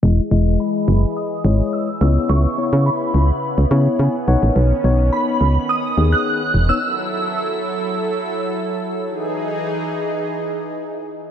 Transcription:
<<
  \new Staff \with { instrumentName = "Synth bell" } { \time 4/4 \key e \major \tempo 4 = 106 r4 b''4 dis'''4 e'''8 e'''8 | cis'''4 b''4 r2 | r4 b''4 dis'''8. fis'''4 e'''16~ | e'''2. r4 |
r1 | }
  \new Staff \with { instrumentName = "Tine electric piano" } { \time 4/4 \key e \major << { r1 | r2. gis''8 fis''8 | r1 | r1 |
r1 | } \\ { <gis e' dis''>16 r16 <gis e' dis''>4~ <gis e' dis''>16 r8. <gis e' cis''>8. r16 <b e' cis''>8~ | <b e' cis''>16 r16 <b e' cis''>4~ <b e' cis''>16 r8. <b e' cis''>8. r16 <b dis' cis''>8~ | <b dis' cis''>16 r16 <b dis' cis''>4~ <b dis' cis''>16 r8. <b dis' gis'>8. r8 <b dis' cis''>16 | r1 |
r1 | } >> }
  \new Staff \with { instrumentName = "Analog synth pad" } { \time 4/4 \key e \major << { <e gis'>2.~ <e gis'>8 <cis e'>8~ | <cis e'>2.~ <cis e'>8 <dis cis'>8~ | <dis cis'>1 | <fis a'>1 |
<e dis' gis'>1 | } \\ { dis''2.~ dis''8 b8~ | b1~ | b1 | e'1 |
r1 | } >> }
  \new Staff \with { instrumentName = "FM bass" } { \clef bass \time 4/4 \key e \major e,,8 e,,8. r16 fis,,8 r8 gis,,8 r8 cis,8 | cis,8 r16 cis8 r16 cis,8 r16 cis,16 cis8 cis16 r16 b,,16 a,,16 | b,,8 b,,8. r16 cis,8 r8 dis,8 r8 e,,8 | r1 |
r1 | }
>>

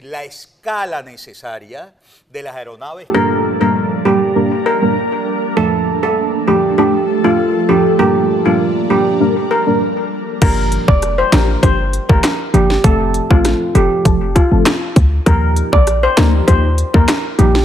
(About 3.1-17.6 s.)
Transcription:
<<
  \new Staff \with { instrumentName = "Steel pan" } { \time 4/4 \key g \minor \tempo 4 = 99 bes'16 r8 bes'16 r8 g'16 r8. bes'16 r4 r16 | a'16 r8 a'16 r8 g'16 r16 g'16 r8 f'16 r8 g'16 r16 | g'16 r8 f'16 r8 g'16 r8. bes'16 r4 r16 | bes'16 r8 d''16 r16 c''16 bes'16 r16 c''16 r8 bes'16 r8 g'16 r16 |
a'16 r8 f'8 r16 g'8 r8 f'16 r4 r16 | bes'16 r8 d''16 r16 c''16 bes'16 r16 c''16 r8 bes'16 r8 g'16 r16 | }
  \new Staff \with { instrumentName = "Synth stab" } { \time 4/4 \key g \minor <g bes d' bes'>8. <g bes d' bes'>8. <g bes d' bes'>8 <g bes d' bes'>16 r8 <g bes d' bes'>16 r4 | <f a d' a'>4. <f a d' a'>8 <f a d' a'>16 r8 <f a d' a'>16 r8 <f a d' a'>16 r16 | <g bes d' bes'>8. <g bes d' bes'>8. <g bes d' bes'>8 <g bes d' bes'>16 r8 <g bes d' bes'>16 r4 | <f bes d' g'>4. <f bes d' g'>8 <f bes d' g'>16 r8 <f bes d' g'>16 r8 <f bes d' g'>16 r16 |
<f a c' a'>8. <f a c' a'>8. <f a c' a'>8 <f a c' a'>16 r8 <f a c' a'>16 r4 | <f bes ees' g'>4. <f bes ees' g'>8 <f bes ees' g'>16 r8 <f bes ees' g'>16 r8 <f bes ees' g'>16 r16 | }
  \new Staff \with { instrumentName = "Ambient pad" } { \time 4/4 \key g \minor << { <g bes bes'>1 | <f a a'>1 | <g bes bes'>1 | r1 |
r1 | r1 | } \\ { d'1~ | d'1 | d'1 | r1 |
r1 | r1 | } >> }
  \new Staff \with { instrumentName = "808-style bass" } { \clef bass \time 4/4 \key g \minor r1 | r1 | r1 | g,,8. f,,8. a,,8 g,,8. g,,16 r8 g,,8 |
f,,8. a,,8 r16 f,,16 r16 f,,8. g,,16 r8 d,8 | ees,8. bes,,8. d,8 ees,8. ees,16 r8 bes,,8 | }
  \new DrumStaff \with { instrumentName = "Drums" } \drummode { \time 4/4 r4 r4 r4 r4 | r4 r4 r4 r4 | r4 r4 r4 r4 | <cymc hh bd>8 hh16 bd16 <hh ss>8 <hc hh sn>8 <hh bd>8 hh16 bd16 <hc hh ss sn>8 hh16 sn16 |
<hh bd>8 hh16 bd16 <hh ss sn>8 hh8 <hh bd>8 <hh bd>8 <hc hh ss sn>8 <hh bd>8 | <hh bd>8 hh16 bd16 <hh ss>8 <hc hh sn>8 <hh bd>8 hh16 bd16 <hc hh ss sn>8 hh16 sn16 | }
>>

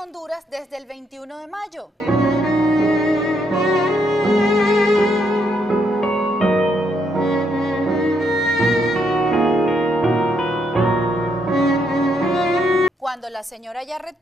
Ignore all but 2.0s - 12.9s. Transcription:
<<
  \new Staff \with { instrumentName = "Pedal steel guitar" } { \time 3/4 \key dis \minor \tempo 4 = 83 r2. | r8 ais'8 b'4. cis''8 | dis''8. r2 r16 | r8 fis'8 gis'8 ais'8 ais'8 b'8 |
ais'8. r2 r16 | }
  \new Staff \with { instrumentName = "Cello" } { \time 3/4 \key dis \minor cis'8 dis'4. fis'8 gis'8~ | gis'2~ gis'8 r8 | r4 cis'8 cis'8 dis'8 ais'8~ | ais'4 r2 |
r4 cis'8 cis'8 eis'8 fis'8 | }
  \new Staff \with { instrumentName = "Grand piano" } { \time 3/4 \key dis \minor <fis dis' cis''>4 <fis dis' gis'>8 r8 <fis dis' cis''>4 | <fis b gis'>4 <fis b gis'>8 r8 <fis b gis'>4 | <fis dis' ais'>4 <fis dis' ais'>8 r8 <fis dis' ais'>4 | <ais, dis' ais'>4 <ais dis' eis'>8 r8 <ais, dis' fis'>4 |
<fis dis' cis''>4 <fis dis' cis''>8 r8 <fis dis' cis''>4 | }
  \new Staff \with { instrumentName = "Grand piano" } { \clef bass \time 3/4 \key dis \minor <ais,, ais,>2. | <gis,, gis,>2. | <fis,, fis,>2. | <b,, b,>2. |
<ais,, ais,>2. | }
  \new Staff \with { instrumentName = "Harmonium" } { \clef bass \time 3/4 \key dis \minor << { <ais, dis cis'>2. | <gis, b>2. | <fis, cis'>2. | <dis dis'>2. |
<ais, dis cis'>2. | } \\ { fis2.~ | fis2. | dis2. | r2. |
fis2. | } >> }
>>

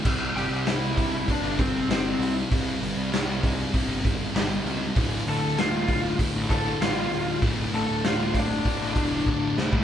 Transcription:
<<
  \new Staff \with { instrumentName = "Lead electric guitar" } { \time 4/4 \key d \minor \tempo 4 = 98 r8 <g' g''>8 <e' e''>4 <d' d''>8 <c' c''>8 <c' c''>8. r16 | r1 | r8 <a' a''>8 <f' f''>4 r8 <a' a''>8 <f' f''>4 | r8 <a' a''>8 <f' f''>8 <d' d''>2 r8 | }
  \new Staff \with { instrumentName = "Distorted electric guitar" } { \clef bass \time 4/4 \key d \minor <c g c'>8 <c g c'>8 <c g c'>8 <c g c'>8 <c g c'>8 <c g c'>8 <c g c'>8 <c g c'>8 | <c g c'>8 <c g c'>8 <c g c'>8 <c g c'>8 <c g c'>8 <c g c'>8 <c g c'>8 <c g c'>8 | <d, a, d>8 <d, a, d>8 <d, a, d>8 <d, a, d>8 <d, a, d>8 <d, a, d>8 <d, a, d>8 <d, a, d>8 | <d, a, d>8 <d, a, d>8 <d, a, d>8 <d, a, d>8 <d, a, d>8 <d, a, d>8 <d, a, d>8 <d, a, d>8 | }
  \new Staff \with { instrumentName = "Picked electric bass" } { \clef bass \time 4/4 \key d \minor c,8 g,,16 c,4. g,,8. g,,8 c,8 | c,8 g,,16 c,4. g,,8. g,,8 cis,8 | d,,8 a,,16 d,,4. a,,8. a,,8 d,,8 | d,,8 a,,16 d,,4. a,,16 e,,8 d,,8 c,8 | }
  \new DrumStaff \with { instrumentName = "Drums" } \drummode { \time 4/4 <cymc bd>8 hho8 <hho sn>8 <hho bd>8 <hho bd>8 <hho bd>8 <hho sn>8 hho8 | <hho bd>8 hho8 <hho sn>8 <hho bd>8 <hho bd>8 <hho bd>8 <hho sn>8 hho8 | <hho bd>8 hho8 <hho sn>8 <hho bd>8 <hho bd>8 <hho bd>8 <hho sn>8 hho8 | <hho bd>8 hho8 <hho sn>8 <hho bd>8 <hho bd>8 <hho bd>8 bd8 sn16 bd16 | }
>>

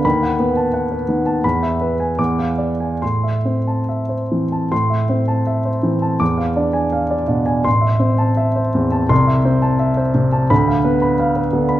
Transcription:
<<
  \new Staff \with { instrumentName = "Grand piano" } { \time 2/4 \key a \minor \tempo 4 = 83 << { b''8 r4. | b''8 r8 d'''8 r8 | c'''8 r4. | c'''8 r4. |
d'''8 r4. | c'''8 r4. | c'''8 r4. | b''8 r4. | } \\ { r16 fis''16 b'16 a''16 fis''16 b'16 dis16 a''16 | r16 e''16 b'16 gis''16 r16 f''16 d''16 gis''16 | r16 e''16 c''16 a''16 e''16 c''16 e16 a''16 | r16 e''16 c''16 a''16 e''16 c''16 e16 a''16 |
r16 f''16 d''16 gis''16 f''16 d''16 b,16 gis''16 | r16 e''16 c''16 a''16 e''16 c''16 e,16 a''16 | r16 e''16 c''16 a''16 e''16 c''16 c16 a''16 | r16 f''16 b'16 b''16 f''16 b'16 d16 b''16 | } >> }
  \new Staff \with { instrumentName = "Grand piano" } { \time 2/4 \key a \minor dis,8 b4 b8 | e,4 e,4 | a,8 c'4 c'8 | a,8 c'4 c'8 |
e,8 d'4 d'8 | a,,8 c'4 c'8 | c,8 c'4 c'8 | d,8 b4 b8 | }
>>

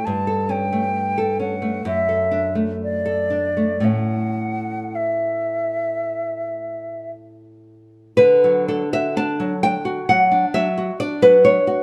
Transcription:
<<
  \new Staff \with { instrumentName = "Flute" } { \time 4/4 \key d \major \tempo 4 = 62 a''8 g''4 fis''8 e''8 r8 d''4 | fis''4 e''2 r4 | r1 | }
  \new Staff \with { instrumentName = "Nylon-string guitar" } { \time 4/4 \key d \major << { r1 | r1 | b'8 a'16 e''16 a''8 g''8 fis''8 e''8 d''16 b'16 cis''8 | } \\ { g,16 a'16 cis'16 a8 a'16 cis'16 a16 fis,16 a'16 d'16 a8 a'16 d'16 a16 | <a, a cis'>1 | d16 fis16 d'16 fis'16 d'16 fis16 d'16 fis'16 fis16 d'16 fis16 fis'16 d'16 fis16 d'16 fis'16 | } >> }
>>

